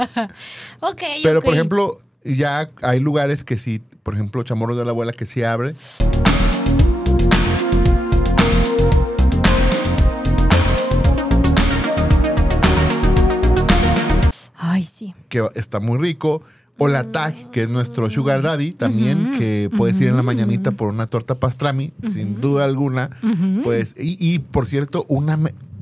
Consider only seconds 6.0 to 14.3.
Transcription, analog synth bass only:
6.00 D#1
6.13 D#1
6.26 D#1
6.40 D#1
6.66 D#1
6.79 F1
7.06 C2
7.19 F1
7.33 F1
7.46 F1
7.72 F1
7.86 F1
8.12 F1
8.25 F1
8.39 F1
8.52 F1
8.79 F1
8.92 F1
9.19 C2
9.32 F1
9.45 F1
9.58 F1
9.85 F1
9.98 F1
10.25 F1
10.38 F1
10.51 F2
10.64 F1
10.91 F1
11.04 D#1
11.31 A#1
11.44 D#1
11.57 D#1
11.71 D#1
11.97 D#1
12.10 D#1
12.37 D#1
12.50 D#1
12.63 D#1
12.76 D#1
13.03 D#1
13.17 D#1
13.43 A#1
13.56 D#1
13.70 D#1
13.83 D#1
14.10 D#1
14.23 D#1

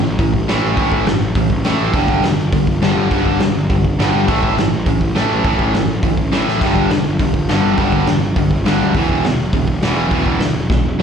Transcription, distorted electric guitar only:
0.20 A2 E3
0.48 A2 E3 A3
0.78 A2 E3 A3
1.06 A2 E3
1.37 A2 E3
1.66 A2 E3 A3
1.95 G2 D3 G3
2.24 G2 D3
2.53 G2 D3
2.82 G2 D3 G3
3.11 G2 D3 G3
3.41 G2 D3
3.70 G2 D3
3.99 G2 D3 G3
4.28 A2 E3 A3
4.58 A2 E3
4.87 A2 E3
5.15 A2 E3 A3
5.45 A2 E3 A3
5.74 A2 E3
6.03 A2 E3
6.32 A2 E3 A3
6.61 G2 D3 G3
6.91 G2 D3
7.20 G2 D3
7.49 G2 D3 G3
7.78 G2 D3 G3
8.08 G2 D3
8.37 G2 D3
8.66 G2 D3 G3
8.95 E2 B2 E3
9.25 E2 B2
9.54 E2 B2
9.83 E2 B2 E3
10.12 E2 B2 E3
10.41 E2 B2
10.70 E2 B2
10.99 E2

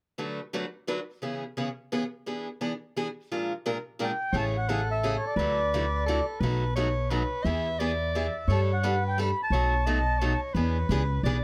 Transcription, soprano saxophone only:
4.33 C#5
4.69 A4
5.37 B4
6.06 A4
6.40 B4
6.76 C#5
7.11 B4
7.45 E5
7.79 D5
8.48 C#5
8.85 B4
9.52 C#5
9.86 D#5
10.19 C#5
10.54 B4
11.24 D5

